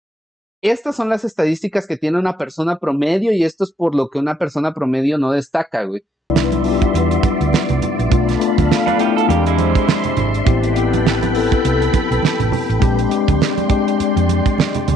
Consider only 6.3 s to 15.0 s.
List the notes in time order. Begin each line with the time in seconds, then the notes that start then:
Already playing: C2 G3 B3 D4 D#4 E4 D5 E5 C6
6.36 snare
6.52 closed hi-hat, muted conga, high conga
6.62 G3 B3 D4 F4, open hi-hat
6.72 G4
6.82 kick, closed hi-hat
6.94 E2, closed hi-hat, muted conga
7.11 closed hi-hat
7.23 kick, closed hi-hat, high conga
7.41 D2, closed hi-hat
7.53 snare, muted conga, high conga
7.69 C2, closed hi-hat, muted conga, low conga
7.82 closed hi-hat, high conga, low conga
7.99 A#1, closed hi-hat
8.10 B1 A3 B3 D4 F4 A4 F5 B5, kick, closed hi-hat
8.29 snare, closed hi-hat
8.39 A3 B3 D4 F4, closed hi-hat
8.58 D2, kick, closed hi-hat, high conga
8.69 F5, snare, muted conga
8.87 D4 B4, closed hi-hat, muted conga, high conga
8.98 A3 B3 D4 E4 G4, closed hi-hat
9.17 A4, closed hi-hat
9.28 E2 G#3 A#3 C4 D4 G4 E5 C6, closed hi-hat
9.46 G#3 E4, closed hi-hat, muted conga
9.58 C5, closed hi-hat, high conga
9.75 kick, closed hi-hat
9.88 snare, muted conga, high conga
10.04 closed hi-hat, low conga
10.17 G#1, closed hi-hat, high conga, low conga
10.34 closed hi-hat
10.45 A1 B3 C4 E4 G4 A4 B4 G5 B5, kick, closed hi-hat
10.63 closed hi-hat, muted conga
10.75 B3 C4 E4 G4, closed hi-hat
10.93 closed hi-hat, high conga
11.06 snare, muted conga
11.23 closed hi-hat, muted conga, high conga
11.33 B3 C4 E4 A4, open hi-hat
11.52 kick, closed hi-hat
11.64 C2, closed hi-hat, muted conga
11.81 closed hi-hat, muted conga
11.93 kick, closed hi-hat, high conga
12.11 B1, closed hi-hat
12.23 muted fingered electric bass stroke, snare, high conga
12.40 A1, closed hi-hat, muted conga, low conga
12.52 open hi-hat, high conga, low conga
12.69 A1, closed hi-hat
12.80 A#1 G#3 C4 D4 G4 D5 C6, kick, closed hi-hat
12.99 closed hi-hat, muted conga
13.09 G#3 C4 D4 G4, closed hi-hat
13.28 D2, kick, closed hi-hat, high conga
13.41 snare, muted conga
13.58 closed hi-hat, high conga
13.68 G#3 C4 D4 G4, kick, closed hi-hat
13.88 closed hi-hat
14.00 muted fingered electric bass stroke, closed hi-hat
14.16 F2, closed hi-hat, muted conga
14.29 closed hi-hat, high conga
14.46 kick, closed hi-hat
14.58 snare, muted conga, high conga
14.74 closed hi-hat, muted conga, low conga
14.88 D2, closed hi-hat, high conga, low conga